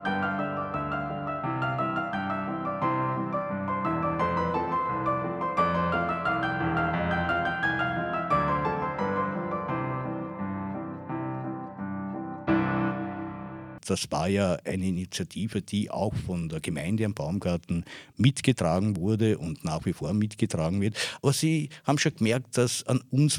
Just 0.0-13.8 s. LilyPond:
<<
  \new Staff \with { instrumentName = "Grand piano" } { \time 2/4 \key c \major \tempo 4 = 87 <g'' g'''>16 <f'' f'''>16 <e'' e'''>16 <d'' d'''>16 <e'' e'''>16 <f'' f'''>8 <e'' e'''>16~ | <e'' e'''>16 <f'' f'''>16 <e'' e'''>16 <f'' f'''>16 <g'' g'''>16 <e'' e'''>8 <d'' d'''>16 | <c'' c'''>8. <d'' d'''>8 <c'' c'''>16 <e'' e'''>16 <d'' d'''>16 | <c'' c'''>16 <b' b''>16 <a' a''>16 <c'' c'''>8 <d'' d'''>8 <c'' c'''>16 |
<d'' d'''>16 <c'' c'''>16 <f'' f'''>16 <e'' e'''>16 <f'' f'''>16 <g'' g'''>8 <f'' f'''>16~ | <f'' f'''>16 <g'' g'''>16 <f'' f'''>16 <g'' g'''>16 <aes'' aes'''>16 <f'' f'''>8 <e'' e'''>16 | <d'' d'''>16 <c'' c'''>16 <a' a''>16 <c'' c'''>16 <b' b''>16 <c'' c'''>8 <d'' d'''>16 | <c'' c'''>2~ |
<c'' c'''>4 r4 | <c, g, e g c' e'>8 r4. | }
  \new Staff \with { instrumentName = "Grand piano" } { \clef bass \time 2/4 \key c \major <g, b>8 <d g d'>8 d,8 <d g d'>8 | <c e'>8 <e g c'>8 g,8 <e g c'>8 | <c e'>8 <e g c'>8 g,8 <e,, e,>8 | <f, a>8 <f a c'>8 c,8 <f a c'>8 |
<f, a>8 <f a c'>8 c,8 <e,, e,>8 | <f, aes>8 <f aes c'>8 c,8 <f aes c'>8 | <d, fis>8 <fis a c'>8 <g, b>8 <f g d'>8 | <c e'>8 <e g c'>8 g,8 <e g c'>8 |
<c e'>8 <e g c'>8 g,8 <e g c'>8 | r2 | }
>>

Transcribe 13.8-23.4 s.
Das war ja eine Initiative, die auch von der Gemeinde am Baumgarten mitgetragen wurde und nach wie vor mitgetragen wird. Aber sie haben schon gemerkt, dass an uns